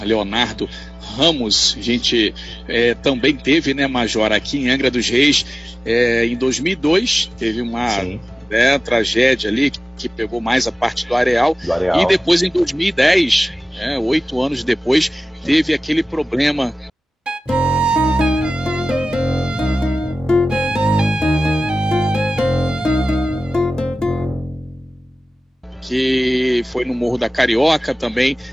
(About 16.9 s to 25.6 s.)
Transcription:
17.26 G#5
17.48 F1 C4 A#5
17.96 C2 D#4
18.19 D#4 G#5
18.42 F1 F5
18.66 F4
18.89 C4 D#5
19.12 F1 C4 F5
19.59 C2 D#4
19.82 D#4
20.05 F1
20.29 F4
20.51 C4 G#5
20.75 G#1 C4 A#5
20.99 G#5
21.21 D#2 D#4
21.45 D#4
21.67 G#1 G5
21.91 F4
22.14 C4 G#5
22.38 F1 C4 F5
22.85 C2 D#4
23.08 D#4
23.32 F1
23.54 F4
23.78 C4
24.02 F1 F4

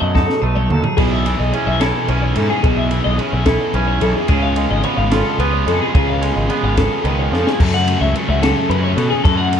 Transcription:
Already playing: B2 F#3 A3
0.00 F#2 D#5
0.15 D#4 A4, kick, snare
0.30 snare
0.42 B1 A3 B4
0.55 C#5, mid tom
0.69 D#2 F#3 A4, mid tom
0.83 G#4, floor tom
0.97 B1 B2 E3 B3 E4 G#4, kick, crash
1.11 E5
1.25 E3 B3 E4 G#4, ride
1.39 B1 D#5
1.53 E3 B3 C#4 E4 G#4 C#5, ride
1.67 B1 E5
1.80 B3 E4 G#4 A4, snare, ride
2.08 B1 E3 B3 C#4 E4 G#4 B4, ride
2.22 C#5
2.35 G#2 E3 B3 E4 G#4 A4, ride
2.50 G#4
2.63 B1 B2 E3 B3 E4 G#4, kick, ride
2.77 E5
2.90 E3 B3 E4 G#4, ride
3.04 B1 D#5
3.18 E3 B3 C#4 E4 G#4 C#5, ride
3.33 B1 E5
3.46 B3 E4 G#4 A4, kick, snare, ride
3.73 B1 E3 B3 C#4 E4 G#4 B4, ride
3.88 C#5
4.01 B1 E3 B3 E4 G#4 A4, ride
4.15 G#4
4.28 C#2 C#3 G#3 B3 F4 G#4, kick, ride
4.42 F5
4.56 G#3 B3 F4 G#4, ride
4.71 G#1 D#5
4.84 G#3 B3 F4 G#4 C#5, ride
4.97 G#1 F5
5.11 B3 F4 G#4 A4, snare, ride
5.38 C#2 G#3 B3 F4 G#4 B4, ride
5.53 C#5
5.66 F2 G#3 B3 F4 G#4 A4, ride
5.81 G#4
5.94 C#2 C#3 G#3 B3 F4 G#4, kick, ride
6.09 F5
6.22 G#3 B3 F4 G#4, ride
6.36 G#1 D#5
6.49 G#3 B3 F4 G#4 C#5, ride
6.63 G#1 F5
6.77 C#3 B3 F4 G#4 A4, kick, snare, ride
7.04 C#2 D#3 G#3 B3 F4 G#4 B4, ride
7.19 C#5
7.31 F2 F3 B3 F4 G#4 A4, snare
7.47 G#4, snare
7.59 F#2 C#3 F#3 A3 C#4 A4, kick, crash
7.74 F#5
7.87 F#3 A3 C#4, ride
8.01 C#2 E5
8.14 C#3 F#3 A3 C#4 C#5, ride
8.28 C#2 E5
8.42 F#3 A3 C#4 A4, snare, ride
8.69 F#2 C#3 F#3 A3 C#4 B4, ride
8.84 C#5
8.97 B2 F#3 A3 C#4 A4, ride
9.10 G#4
9.24 F#2 C#3 F#3 A3 C#4 A4, kick, ride
9.37 F#5
9.52 F#3 A3 C#4, ride

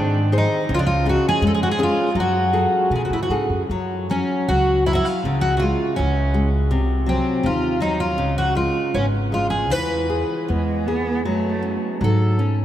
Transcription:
Already playing: G#2 D#3 C4 D4 G#4 C5
0.32 D#4 G#4 C5
0.38 D#4
0.69 C#2 C#3
0.75 F4
0.79 D4
0.87 F4
1.05 C#4 F4 F#4 G#4
1.29 G#4
1.41 F2 G#3
1.47 A4
1.54 G#4
1.63 F#4
1.71 G#4
1.79 C#4 F4 G#4
1.83 F4
2.15 F#2 F#3
2.20 F#4
2.53 F#4 G#4 A4
2.90 B2 C#3
2.96 G#4
3.05 F#4
3.10 A2 E4
3.23 F#4
3.30 G#2 F#4 G#4 A4
3.50 F#2
3.69 F#2 F#3
4.10 F#3 C#4
4.48 C#2 F#3 F#4
4.86 F#3 E4
4.93 E4 F#4
5.05 F4
5.24 C#2 C#3
5.41 F#4
5.57 F4 F#4
5.62 G#3
5.96 C#2 C#3 C#4
6.34 G#3
6.71 C2 C3
7.06 F#3 C4
7.43 D#2 C3 F4
7.80 F#3 D#4
8.00 F4
8.18 C#2 C#3
8.38 F#4
8.55 G#3 F4
8.94 G#1 B3 C#4
9.32 G#3 F4
9.50 G#4
9.70 E2 E3 B4
10.10 G#4
10.48 E2 G#3 B3
10.86 B3 G#4
11.25 F#2 F#3 A3
11.62 C#4
12.01 G#2 F#3 A4
12.39 C#4

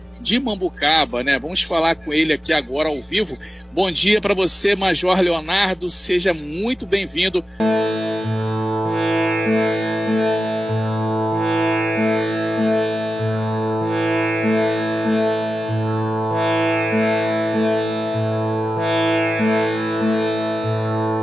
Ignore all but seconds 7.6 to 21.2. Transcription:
Already playing: A2 E3
7.60 A3
8.24 A2
8.85 E3
9.45 A3
10.06 A3
10.68 A2
11.32 E3
11.96 A3
12.57 A3
13.19 A2
13.81 E3
14.43 A3
15.05 A3
15.68 A2
16.30 E3
16.92 A3
17.53 A3
18.14 A2
18.76 E3
19.39 A3
20.01 A3
20.63 A2

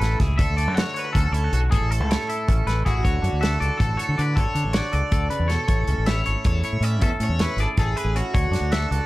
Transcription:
Already playing: A2 A3 C#4 A4
0.00 A1 E4 B4, snare, closed hi-hat
0.19 C#2 E4 G#4, kick, snare, closed hi-hat
0.38 D2 D3 E5, kick, closed hi-hat
0.42 A4
0.50 D2
0.57 A3 D5, closed hi-hat
0.68 F#2
0.74 F#4 F#5, snare, closed hi-hat
0.79 C#5
0.94 F#4 C#5, closed hi-hat
0.99 B4
1.05 B4
1.13 D2 C#4 A4, kick, closed hi-hat
1.18 A4
1.32 D2 E4 C#5, closed hi-hat
1.44 F#4
1.53 B1 F#4 A4, closed hi-hat
1.71 A1 A2 G#4, kick, closed hi-hat
1.75 A4
1.81 A1
1.90 A3 A4, closed hi-hat
2.00 C#2
2.09 E4 C#5, snare, closed hi-hat
2.28 E4 E5, closed hi-hat
2.48 A1 C#4, kick, closed hi-hat
2.66 A1 E4 B4, snare, closed hi-hat
2.85 A1 E4 F#4 G#4, kick, closed hi-hat
3.03 D2 D3 C#5, kick, closed hi-hat
3.22 F#2 D4, closed hi-hat
3.33 D2
3.41 F#4 A4 E5, snare, closed hi-hat
3.60 C#2 F#4 D5, closed hi-hat
3.77 A1 A2 A4, kick, closed hi-hat
3.97 F#4 A4 C#5, closed hi-hat
4.09 D3
4.17 D3 D4 B4 D5, closed hi-hat
4.35 A1 D3 A4 C#5, kick, closed hi-hat
4.55 D3 D4, closed hi-hat
4.64 A1
4.73 F#4 C#5 D5, snare, closed hi-hat
4.92 C#2 A4 D5, closed hi-hat
5.11 D2 D3 A4, kick, closed hi-hat
5.30 C#3 B4, closed hi-hat
5.39 E2
5.48 B2 A4 C#5, snare, closed hi-hat
5.68 A1 A2 C#5, kick, closed hi-hat
5.87 C#2 C#4, closed hi-hat
5.98 A1
6.06 E4 C#5 E5, snare, closed hi-hat
6.26 G#1 A4 C#5, closed hi-hat
6.44 E2 A2 A4 C#5, kick, closed hi-hat
6.64 E4 C#5, closed hi-hat
6.73 A2
6.81 A2 C#4 D5 E5, closed hi-hat
7.01 E2 A2 A4 E5, kick, closed hi-hat
7.20 A2 C#4, closed hi-hat
7.24 C#5
7.29 E2
7.39 E4 B4 C#5, snare, closed hi-hat
7.57 G#1 G#4 D5, closed hi-hat
7.62 A4
7.77 A1 A2 A4, kick, closed hi-hat
7.81 G#4
7.96 E4 B4, closed hi-hat
8.05 A1
8.15 C#4 F#4 C#5, closed hi-hat
8.34 D2 D3 C#5, kick, closed hi-hat
8.51 F#2 D4, snare, closed hi-hat
8.61 D2
8.71 F#4 A4 E5, snare, closed hi-hat
8.91 C#2 F#4 D5, closed hi-hat

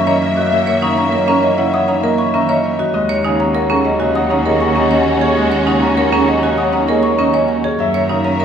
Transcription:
Already playing: F#2 C#3 D#3 E3 F#3 A#3 C#4 E5 A#5
0.06 C#4 C#5 D#5 A#5
0.22 D#3
0.37 F#4 D#5
0.51 F#3 E5
0.67 D#3 C#5
0.82 C#3 D#4 A#5 C#6
0.97 C#4 A#5
1.12 F#3 A#4 D#5 E5
1.28 E3 C#4 A#4 A#5
1.43 C#4 D#5
1.58 C#3 E4 E5 F#5
1.73 E3 F#5 D#6
1.88 C#4 D#4 A#5
2.03 A#3 A#4 D#5
2.18 E3 C#6
2.34 D#3 C#4 E5 A#5
2.49 C#4 C#5 D#5 A#5
2.64 D#3
2.79 F#4 D#5
2.93 D#2 G#3 C#4 F#4 D#5
3.09 D#3 C#5
3.25 C#3 D#4 G#5
3.39 C#4 A#5
3.55 A#4 C#5 F#5
3.70 F#3 C#4 G#4 A#5
3.85 C#4 D#5
4.00 C#3 F#4 D#5 G#5
4.15 F#3 F#5 D#6
4.30 C#4 D#4 A#5
4.46 A#3 G#4 A#4 D#5
4.61 F#3 C#6
4.75 D#3 C#4 D#5 A#5
4.91 C#4 C#5 D#5 G#5
5.06 D#3
5.21 G#4 C#5
5.37 G#3 D#5
5.52 D#3 C#5
5.66 C#3 D#4 G#5
5.82 C#4 A#5
5.97 A#4 C#5 F#5
6.12 F#3 C#4 G#4 A#5
6.28 C#4 D#5
6.42 C#3 F#4 D#5 G#5
6.58 F#3 F#5 D#6
6.73 C#4 D#4 A#5
6.88 A#3 G#4 A#4 D#5
7.03 F#3 C#6
7.18 D#3 C#4 D#5 A#5
7.34 C#4 C#5 D#5 G#5
7.48 D#3
7.64 G#4 C#5
7.79 F#2 F#3 A#4 E5
7.94 D#3 C#5
8.09 C#3 D#4 A#5
8.24 C#4 A#5
8.40 A#4 D#5 E5

